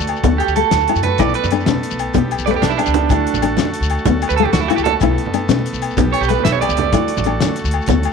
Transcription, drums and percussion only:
0.00 shekere
0.07 closed hi-hat, low agogo
0.16 shekere
0.24 kick, closed hi-hat, high conga, low conga, shekere
0.40 closed hi-hat, low agogo
0.48 shekere
0.56 closed hi-hat
0.71 snare, closed hi-hat, high conga, low conga, shekere
0.80 shekere
0.87 closed hi-hat, low conga, low agogo
0.96 shekere
1.03 closed hi-hat, low conga
1.18 kick, closed hi-hat, high conga, low conga, low agogo, shekere
1.28 low conga, shekere
1.34 closed hi-hat, low conga
1.44 low conga, shekere
1.51 closed hi-hat, low conga, low agogo, shekere
1.60 shekere
1.66 snare, closed hi-hat, high conga, low conga, shekere
1.76 low conga
1.83 closed hi-hat, shekere
1.91 low conga, shekere
1.99 closed hi-hat, low agogo, shekere
2.14 kick, closed hi-hat, high conga, low conga, shekere
2.31 closed hi-hat, low agogo
2.38 shekere
2.47 closed hi-hat
2.54 low conga
2.62 snare, closed hi-hat, high conga, low conga, shekere
2.70 shekere
2.79 closed hi-hat, low agogo
2.86 low conga, shekere
2.94 closed hi-hat, low conga
3.09 kick, closed hi-hat, high conga, low agogo, shekere
3.27 closed hi-hat
3.34 low conga, shekere
3.42 closed hi-hat, low agogo
3.50 low conga
3.57 snare, closed hi-hat, high conga, shekere
3.65 low conga
3.74 closed hi-hat, shekere
3.81 low conga, shekere
3.90 closed hi-hat, low agogo
3.98 shekere
4.06 kick, closed hi-hat, high conga, low conga, shekere
4.22 closed hi-hat, low agogo
4.30 shekere
4.37 closed hi-hat
4.46 low conga
4.53 snare, closed hi-hat, high conga, low conga, shekere
4.62 shekere
4.70 closed hi-hat, low conga, low agogo
4.78 shekere
4.85 closed hi-hat, low conga
5.01 kick, closed hi-hat, high conga, low agogo, shekere
5.18 closed hi-hat
5.26 low conga
5.33 closed hi-hat, low agogo, shekere
5.42 low conga
5.49 snare, closed hi-hat, high conga, shekere
5.59 low conga
5.66 closed hi-hat, shekere
5.74 low conga, shekere
5.82 closed hi-hat, low agogo
5.91 shekere
5.97 kick, closed hi-hat, high conga, low conga, shekere
6.14 closed hi-hat, low agogo
6.23 shekere
6.29 closed hi-hat
6.39 low conga
6.45 snare, closed hi-hat, high conga, low conga, shekere
6.54 shekere
6.62 closed hi-hat, low conga, low agogo
6.69 shekere
6.77 closed hi-hat, low conga
6.93 kick, closed hi-hat, high conga, low agogo, shekere
7.08 closed hi-hat
7.17 low conga, shekere
7.24 closed hi-hat, low agogo, shekere
7.33 low conga
7.40 snare, closed hi-hat, high conga, shekere
7.49 low conga
7.56 closed hi-hat, shekere
7.65 low conga, shekere
7.71 closed hi-hat, low agogo
7.82 shekere
7.86 kick, closed hi-hat, high conga, low conga, shekere
8.03 closed hi-hat, low agogo

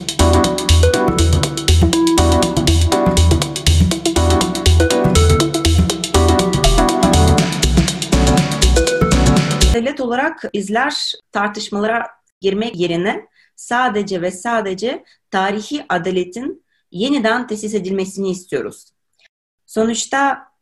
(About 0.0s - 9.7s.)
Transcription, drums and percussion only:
0.09 closed hi-hat
0.19 open hi-hat
0.33 closed hi-hat
0.44 kick, closed hi-hat, high conga
0.58 closed hi-hat
0.69 open hi-hat
0.83 closed hi-hat
0.94 kick, closed hi-hat
1.08 high conga, low conga
1.19 open hi-hat
1.33 closed hi-hat, low conga
1.43 kick, closed hi-hat
1.57 closed hi-hat
1.68 open hi-hat
1.81 high conga
1.93 kick, closed hi-hat
2.07 closed hi-hat
2.18 open hi-hat
2.32 closed hi-hat
2.42 kick, closed hi-hat, high conga
2.56 closed hi-hat, low conga
2.67 open hi-hat
2.81 closed hi-hat
2.92 kick, closed hi-hat
3.06 high conga
3.17 open hi-hat
3.31 closed hi-hat, low conga
3.42 kick, closed hi-hat
3.56 closed hi-hat
3.67 open hi-hat, low conga
3.80 high conga
3.91 kick, closed hi-hat
4.06 closed hi-hat
4.16 open hi-hat
4.30 closed hi-hat
4.41 kick, closed hi-hat, high conga
4.55 closed hi-hat
4.66 open hi-hat
4.80 closed hi-hat
4.91 kick, closed hi-hat
5.04 high conga, low conga
5.15 open hi-hat
5.30 closed hi-hat, low conga
5.40 kick, closed hi-hat
5.54 closed hi-hat
5.65 open hi-hat
5.78 high conga
5.90 kick, closed hi-hat
6.04 closed hi-hat
6.14 open hi-hat
6.28 closed hi-hat
6.39 kick, closed hi-hat, high conga
6.53 closed hi-hat, low conga
6.64 open hi-hat
6.78 closed hi-hat
6.89 kick, closed hi-hat
7.03 closed hi-hat, high conga
7.13 open hi-hat
7.28 closed hi-hat, low conga
7.38 kick, snare, closed hi-hat, shaker
7.52 closed hi-hat
7.63 open hi-hat, low conga, shaker
7.77 snare, high conga, shaker
7.88 kick, closed hi-hat, shaker
8.02 closed hi-hat
8.13 snare, open hi-hat, shaker
8.27 closed hi-hat, shaker
8.37 kick, snare, closed hi-hat, high conga, shaker
8.52 closed hi-hat
8.62 open hi-hat, shaker
8.76 closed hi-hat, shaker
8.87 kick, closed hi-hat, shaker
9.01 high conga, low conga
9.12 snare, open hi-hat, shaker
9.26 closed hi-hat, low conga, shaker
9.37 kick, snare, closed hi-hat, shaker
9.51 closed hi-hat
9.61 open hi-hat, shaker

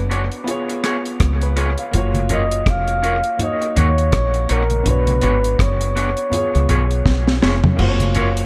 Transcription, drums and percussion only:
0.11 closed hi-hat
0.32 closed hi-hat
0.48 closed hi-hat
0.69 closed hi-hat
0.84 cross-stick, closed hi-hat
1.05 closed hi-hat
1.20 kick, cross-stick, closed hi-hat
1.41 closed hi-hat
1.57 closed hi-hat
1.78 closed hi-hat
1.93 closed hi-hat, low conga
2.14 closed hi-hat, high conga
2.29 closed hi-hat, low conga
2.51 closed hi-hat
2.66 kick, cross-stick, closed hi-hat, high conga
2.88 closed hi-hat
3.04 closed hi-hat
3.23 closed hi-hat
3.39 closed hi-hat, low conga
3.62 closed hi-hat
3.76 closed hi-hat, low conga
3.98 closed hi-hat
4.12 kick, cross-stick, closed hi-hat
4.34 closed hi-hat
4.49 closed hi-hat
4.70 closed hi-hat, high conga
4.86 closed hi-hat, low conga
5.07 closed hi-hat, high conga
5.21 closed hi-hat, low conga
5.44 closed hi-hat
5.59 kick, cross-stick, closed hi-hat, high conga
5.81 closed hi-hat
5.97 closed hi-hat
6.17 closed hi-hat
6.32 closed hi-hat, low conga
6.55 closed hi-hat
6.69 closed hi-hat, low conga
6.91 closed hi-hat
7.06 kick, snare
7.28 snare
7.42 snare
7.64 floor tom, high conga
7.79 crash, low conga
8.00 closed hi-hat, high conga
8.15 closed hi-hat, low conga
8.37 closed hi-hat

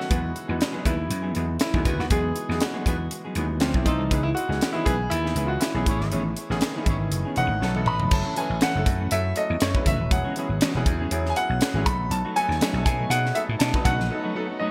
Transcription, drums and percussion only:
0.01 snare
0.11 kick, closed hi-hat
0.36 closed hi-hat
0.61 snare, closed hi-hat
0.85 kick, closed hi-hat
1.11 closed hi-hat
1.35 closed hi-hat
1.60 snare, closed hi-hat
1.74 kick
1.85 kick, closed hi-hat
2.00 snare
2.10 kick, closed hi-hat
2.36 closed hi-hat
2.51 snare
2.61 snare, closed hi-hat
2.86 kick, closed hi-hat
3.11 closed hi-hat
3.35 closed hi-hat
3.60 snare, closed hi-hat
3.74 kick
3.86 kick, closed hi-hat
4.11 kick, closed hi-hat
4.37 closed hi-hat
4.51 snare
4.61 snare, closed hi-hat
4.86 kick, closed hi-hat
5.11 closed hi-hat
5.26 snare
5.36 closed hi-hat
5.61 snare, closed hi-hat
5.86 kick, closed hi-hat
6.01 snare
6.12 closed hi-hat
6.36 closed hi-hat
6.51 snare
6.61 snare, closed hi-hat
6.86 kick, closed hi-hat
7.12 closed hi-hat
7.36 closed hi-hat
7.62 snare
7.75 high tom
7.86 mid tom
8.00 floor tom
8.11 kick, crash
8.36 closed hi-hat
8.61 snare, closed hi-hat
8.86 kick, closed hi-hat
9.11 closed hi-hat
9.36 closed hi-hat
9.60 snare, closed hi-hat
9.75 kick
9.86 kick, closed hi-hat
10.11 kick, closed hi-hat
10.36 closed hi-hat
10.61 snare, closed hi-hat
10.86 kick, closed hi-hat
11.11 closed hi-hat
11.26 snare
11.36 closed hi-hat
11.61 snare, closed hi-hat
11.86 kick, closed hi-hat
12.11 closed hi-hat
12.36 closed hi-hat
12.51 snare
12.61 snare, closed hi-hat
12.86 kick, closed hi-hat
13.11 closed hi-hat
13.26 snare
13.35 closed hi-hat
13.60 snare, closed hi-hat
13.74 kick
13.85 kick, closed hi-hat
14.00 snare

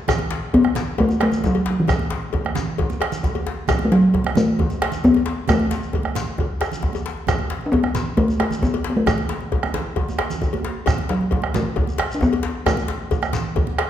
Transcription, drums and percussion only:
0.08 bombo rim, bombo low, cowbell, djembe slap, djembe tone, low conga, djembe bass, shekere
0.19 high conga
0.31 bombo rim, djembe slap
0.53 bombo low, cowbell, djembe tone, djembe bass
0.64 bombo rim, high conga
0.75 djembe slap, high conga, low conga, shekere
0.98 bombo low, cowbell, djembe tone, djembe bass
1.09 high conga, shekere
1.20 bombo rim, cowbell, djembe slap
1.32 low conga, shekere
1.44 bombo low, djembe tone, djembe bass, shekere
1.54 cowbell, high conga
1.66 djembe slap
1.88 bombo rim, bombo low, cowbell, djembe slap, djembe tone, low conga, djembe bass, shekere
1.99 high conga
2.10 bombo rim, djembe slap
2.23 high conga
2.33 bombo low, cowbell, djembe tone, djembe bass
2.45 bombo rim, high conga
2.55 djembe slap, high conga, low conga, shekere
2.78 bombo low, cowbell, djembe tone, djembe bass
2.90 high conga, shekere
3.01 bombo rim, cowbell, djembe slap
3.12 low conga, shekere
3.23 bombo low, djembe tone, djembe bass, shekere
3.35 cowbell, high conga
3.47 djembe slap
3.68 bombo rim, bombo low, cowbell, djembe slap, djembe tone, low conga, djembe bass, shekere
3.79 high conga
3.92 bombo rim, djembe slap
4.02 high conga
4.14 bombo low, cowbell, djembe tone, djembe bass
4.24 bombo rim, high conga
4.35 high conga, low conga, shekere
4.59 bombo low, cowbell, djembe tone, djembe bass
4.70 high conga, shekere
4.82 bombo rim, cowbell, djembe slap
4.92 low conga, shekere
5.04 bombo low, djembe tone, djembe bass, shekere
5.14 cowbell, high conga
5.26 djembe slap
5.48 bombo rim, bombo low, cowbell, high conga, djembe tone, low conga, djembe bass, shekere
5.59 high conga
5.71 djembe slap, shekere
5.82 high conga, shekere
5.93 bombo low, cowbell, djembe slap, high conga, djembe tone, djembe bass
6.03 bombo rim, high conga
6.15 bombo rim, djembe slap, low conga, shekere
6.27 high conga
6.38 bombo rim, bombo low, cowbell, high conga, djembe tone, djembe bass
6.61 bombo rim, cowbell, djembe slap, high conga, shekere
6.72 low conga, shekere
6.83 bombo low, djembe tone, high conga, djembe bass
6.93 cowbell, high conga, shekere
7.06 djembe slap, shekere
7.17 djembe slap
7.27 bombo rim, bombo low, cowbell, djembe slap, djembe tone, low conga, djembe bass, shekere
7.39 high conga
7.50 bombo rim, djembe slap
7.61 high conga
7.73 bombo low, cowbell, djembe tone, djembe bass
7.83 bombo rim, high conga
7.95 djembe slap, high conga, low conga, shekere
8.17 bombo low, cowbell, djembe tone, djembe bass
8.28 high conga, shekere
8.40 bombo rim, cowbell, djembe slap
8.51 low conga, shekere
8.62 bombo low, djembe tone, djembe bass, shekere
8.74 cowbell, high conga
8.84 djembe slap
9.06 bombo rim, bombo low, cowbell, djembe slap, djembe tone, djembe bass, low conga, shekere
9.18 high conga
9.29 bombo rim, djembe slap
9.40 high conga
9.52 bombo low, cowbell, djembe tone, djembe bass
9.63 bombo rim, high conga
9.74 djembe slap, high conga, low conga
9.96 bombo low, cowbell, djembe tone, djembe bass
10.09 high conga, shekere
10.18 bombo rim, cowbell, djembe slap
10.30 low conga, shekere
10.42 bombo low, djembe tone, djembe bass, shekere
10.53 cowbell, high conga
10.64 djembe slap
10.86 bombo rim, bombo low, cowbell, djembe slap, djembe tone, djembe bass, low conga, shekere
10.98 high conga
11.09 bombo rim, djembe slap
11.21 high conga
11.31 bombo low, cowbell, djembe tone, djembe bass
11.42 bombo rim, high conga
11.54 djembe slap, high conga, low conga, shekere
11.76 bombo low, cowbell, djembe tone, djembe bass
11.87 high conga, shekere
11.98 bombo rim, cowbell, djembe slap
12.12 shekere
12.21 bombo low, djembe tone, djembe bass, shekere
12.33 cowbell, high conga
12.43 djembe slap
12.66 bombo rim, bombo low, cowbell, djembe tone, djembe bass, low conga, shekere
12.77 bombo rim, high conga, shekere
12.88 djembe slap
13.11 bombo low, cowbell, djembe slap, high conga, djembe tone, djembe bass, shekere
13.22 bombo rim, high conga, shekere
13.33 djembe slap, low conga, shekere
13.44 high conga
13.56 bombo low, cowbell, djembe tone, djembe bass
13.67 djembe slap, high conga
13.78 bombo rim, cowbell, djembe slap

